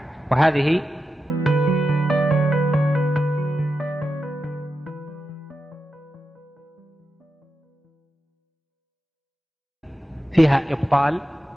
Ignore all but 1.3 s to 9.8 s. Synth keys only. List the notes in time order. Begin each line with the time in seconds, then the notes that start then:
Already playing: E3 G3 B3
1.46 D3
1.67 F#3
1.89 D3
2.10 B3
2.31 D3
2.74 D3
3.16 D3
3.38 F#3
3.58 D3
3.80 B3
4.01 D3
4.43 D3
4.86 E3
5.07 G3
5.29 E3
5.50 B3
5.71 E3
6.14 E3
6.57 E3
6.77 G3
6.99 E3
7.20 B3
7.41 E3
7.84 E3